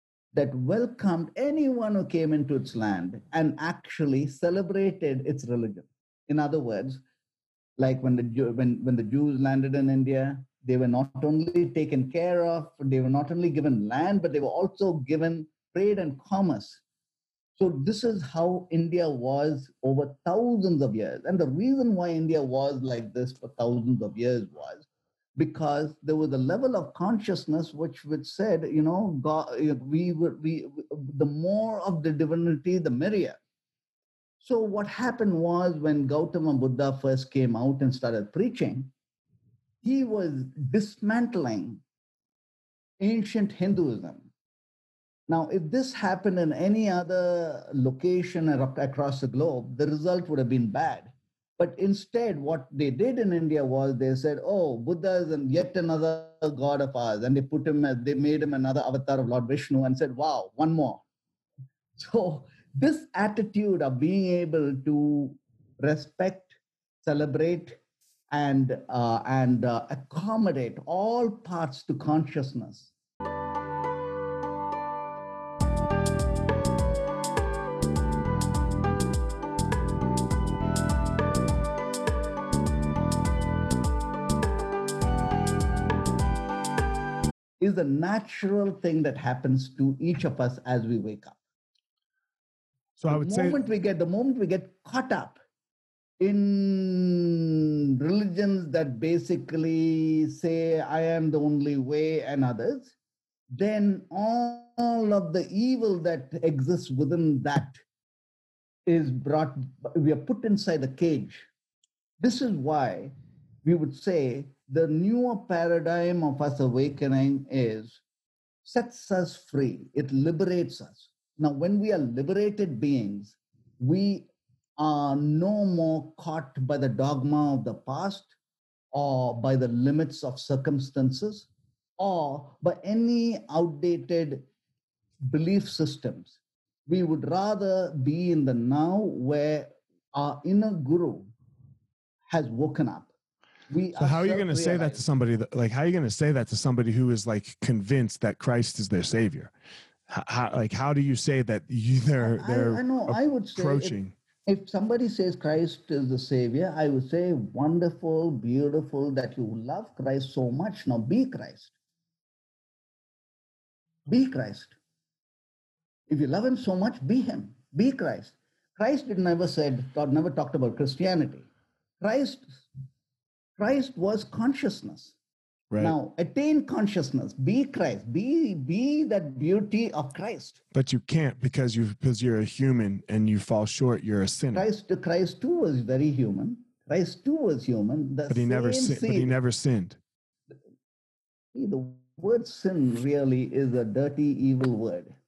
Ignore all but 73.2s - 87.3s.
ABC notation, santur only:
X:1
M:4/4
L:1/16
Q:"Swing 16ths" 1/4=102
K:Edor
V:1 name="Santur"
d z D z B z3 D z d z4 z | D z G z3 D z B z D z G z3 | D z B z D z G z3 D z B z D z | B z3 D z d z D z B z3 D z |
d z D z B z3 D z d z G G G z | D z G z3 D z B z D z G z3 |]